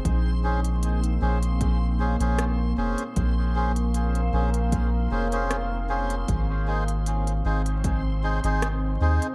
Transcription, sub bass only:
X:1
M:4/4
L:1/16
Q:"Swing 16ths" 1/4=77
K:Bbm
V:1 name="Sub bass" clef=bass
B,,,6 B,,,4- B,,, B,,,3 F,,, z | B,,,6 B,,,4 F,,,6 | A,,,6 A,,,4- A,,, A,,,3 E,, z |]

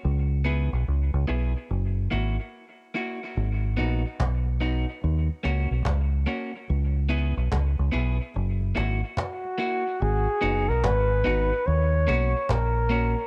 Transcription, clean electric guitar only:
X:1
M:4/4
L:1/16
Q:"Swing 16ths" 1/4=72
K:G#m
V:1 name="Clean electric guitar"
z2 [B,EG] z3 [B,EG] z3 [A,EF] z3 [A,EF] z | z2 [B,DF] z3 [B,DF] z3 [A,CF] z3 [A,CF] z | z2 [B,EG] z3 [B,EG] z3 [A,EF] z3 [A,EF] z | z2 [B,DF] z3 [B,DF] z3 [A,CF] z3 [A,CF] z |]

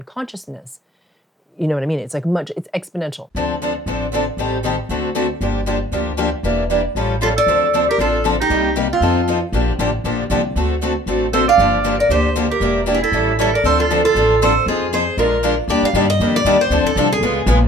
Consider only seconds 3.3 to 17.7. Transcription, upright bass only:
X:1
M:4/4
L:1/8
Q:"Swing" 1/4=234
K:Dm
V:1 name="Upright bass" clef=bass
D,,4 A,,,4 | A,,,4 D,,4 | G,,,4 D,,4 | E,,,4 A,,,4 |
D,,4 A,,,4 | C,,4 F,,4 | B,,,2 A,,,2 B,,,2 C,,2 | D,,4 A,,,4 |
G,,,4 D,,4 | E,,,4 A,,,4 | D,,4 A,,,4 | F,,4 B,,,4 |
_E,, z G,,2 F,,2 E,,2 | D,, z C,,2 ^C,,2 B,,,2 |]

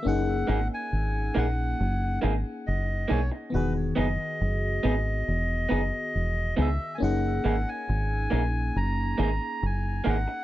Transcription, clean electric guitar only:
X:1
M:4/4
L:1/8
Q:1/4=69
K:F#mix
V:1 name="Clean electric guitar"
z [A,DG] z [A,DG] z [A,DG] z [A,DG] | z [B,DG] z [B,DG] z [B,DG] z [B,DG] | z [A,DG] z [A,DG] z [A,DG] z [A,DG] |]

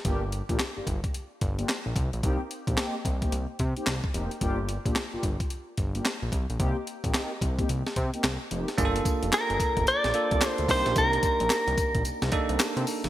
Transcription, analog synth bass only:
X:1
M:4/4
L:1/16
Q:"Swing 16ths" 1/4=110
K:Cdor
V:1 name="Analog synth bass" clef=bass
G,,,3 B,,, z G,,, G,,, z3 G,,,2 z B,,, C,, B,,, | C,, z2 B,,, z2 C,,2 C,, z C, z C,, z F,,, z | G,,,3 B,,, z G,,, G,,, z3 G,,,2 z B,,, C,, B,,, | C,, z2 B,,, z2 C,,2 C,, z C, z C,, z F,,, z |
G,,,2 z F,,, z G,,, z G,,, B,,, B,,, z C,, z D,, C,, B,,, | C,,2 z B,,, z C,, z B,,, C,, C,, z C,, z C, z F,,, |]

